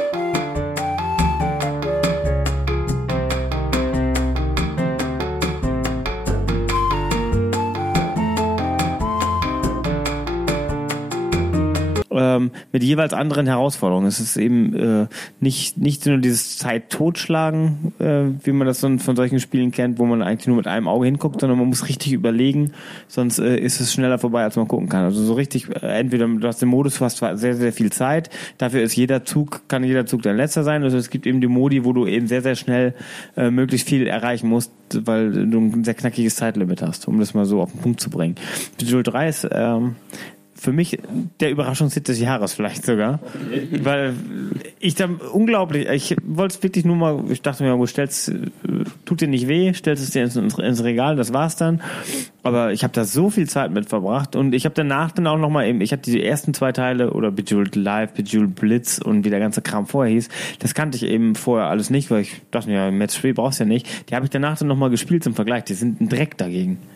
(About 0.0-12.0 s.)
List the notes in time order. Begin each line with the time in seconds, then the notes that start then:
Already playing: D5
0.12 F3 F4 G4 F5, high bongo, high conga, high timbale
0.33 D3 D4 D5, high bongo, high conga, high timbale, claves, maracas
0.55 F2 D3 D4 D5, high conga, maracas
0.76 G5, high bongo, high conga, high timbale, maracas
0.97 F3 F4 G4 A5, high bongo, high conga, high timbale
1.18 D2, high bongo, low bongo, high conga, high timbale, claves, maracas
1.40 D3 D4 D5 G5, high bongo, high conga, maracas
1.60 D3 D4 D5 F5, high bongo, high conga, high timbale, maracas
1.82 F3 F4 G#4 D5, high bongo, high conga, high timbale
2.03 high bongo, high conga, high timbale, claves, maracas
2.24 C#2 C#3 C#4 C#5, high conga, maracas
2.46 high bongo, high conga, high timbale, maracas
2.67 F3 F4 G#4, high bongo, high conga, high timbale, claves
2.87 C2, high bongo, low bongo, high conga, maracas
3.08 C3 C4 C5, high bongo, high conga, high timbale, maracas
3.30 high bongo, high conga, high timbale, claves, maracas
3.51 D#3 D#4 G4, high bongo, high conga, high timbale
3.72 C3 C4 C5, high bongo, high conga, high timbale, claves, maracas
3.93 C2 C3 C4 C5, high conga, maracas
4.15 high bongo, high conga, high timbale, maracas
4.35 D#3 D#4 G4, high bongo, high conga, high timbale
4.57 D2, high bongo, low bongo, high conga, high timbale, claves, maracas
4.77 C3 C4 C5, high bongo, high conga, maracas
4.98 C3 C4 C5, high bongo, high conga, high timbale, maracas
5.19 F#3 F#4 A4, high bongo, high conga, high timbale
5.42 high bongo, high conga, high timbale, claves, maracas
5.62 A1 C3 C4 C5, high conga, maracas
5.84 high bongo, high conga, high timbale, maracas
6.05 A1 F#3 F#4 A4, high bongo, high conga, high timbale, claves
6.26 G1, high bongo, low bongo, high conga, low timbale, maracas
6.48 A#2 A#3 A#4, high bongo, high conga, high timbale, maracas
6.68 C6, high bongo, high conga, high timbale, claves, maracas
6.90 D3 D4 F4 A#5, high bongo, high conga, high timbale
7.11 A#2 A#3 A#4, high bongo, high conga, high timbale, claves, maracas
7.32 G2 A#2 A#3 A#4, high conga, maracas
7.53 A5, high bongo, high conga, high timbale, maracas
7.74 D3 D4 F4 G5, high bongo, high conga, high timbale
7.94 F2, high bongo, low bongo, high conga, high timbale, low timbale, claves, maracas
8.16 A2 A3 A4 A#5, high bongo, high conga, maracas
8.37 A2 A3 A4 A5, high bongo, high conga, high timbale, maracas
8.58 C3 C4 D#4 G5, high bongo, high conga, high timbale
8.79 high bongo, high conga, high timbale, claves, maracas
9.00 F2 A2 A3 A4 C6, high conga, maracas
9.20 high bongo, high conga, high timbale, maracas
9.42 C2 C3 C4 D#4, high bongo, high conga, high timbale, claves
9.63 A#1, high bongo, low bongo, high conga, low timbale, maracas
9.84 D3 D4 D5, high bongo, high conga, high timbale, maracas
10.05 high bongo, high conga, high timbale, claves, maracas
10.26 F3 F4 G4, high bongo, high conga, high timbale
10.47 D3 D4 D5, high bongo, high conga, high timbale, claves, maracas
10.68 A#2 D3 D4 D5, high conga, maracas
10.89 high bongo, high conga, high timbale, maracas
11.11 F3 F4 G4, high bongo, high conga, high timbale, maracas
11.32 F2, high bongo, low bongo, high conga, high timbale, low timbale, claves, maracas
11.53 D#3 D#4 D#5, high bongo, high conga, maracas
11.74 D#3 D#4 D#5, high bongo, high conga, high timbale, maracas
11.95 G#3 G#4 C5, high bongo, high conga, high timbale, maracas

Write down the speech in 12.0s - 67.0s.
ähm, mit jeweils anderen Herausforderungen. Es ist eben äh, nicht, nicht nur dieses Zeit-Totschlagen, äh, wie man das so von solchen Spielen kennt, wo man eigentlich nur mit einem Auge hinguckt, sondern man muss richtig überlegen, sonst äh, ist es schneller vorbei, als man gucken kann. Also so richtig, äh, entweder du hast den Modus, du hast zwar sehr, sehr viel Zeit, dafür ist jeder Zug, kann jeder Zug dein letzter sein. Also es gibt eben die Modi, wo du eben sehr, sehr schnell äh, möglichst viel erreichen musst, weil du ein sehr knackiges Zeitlimit hast, um das mal so auf den Punkt zu bringen. Bejeweled 3 ist ähm, für mich der Überraschungshit des Jahres vielleicht sogar. Weil ich da unglaublich, ich wollte es wirklich nur mal, ich dachte mir, wo stellst, tut dir nicht weh, stellst es dir ins, ins Regal, das war's dann. Aber ich habe da so viel Zeit mit verbracht und ich habe danach dann auch nochmal eben, ich habe die ersten zwei Teile oder Bejeweled Live, Bejeweled Blitz und wie der ganze Kram vorher hieß, das kannte ich eben vorher alles nicht, weil ich dachte mir, Match 3 brauchst du ja nicht. Die habe ich danach dann nochmal gespielt zum Vergleich, die sind ein Dreck dagegen.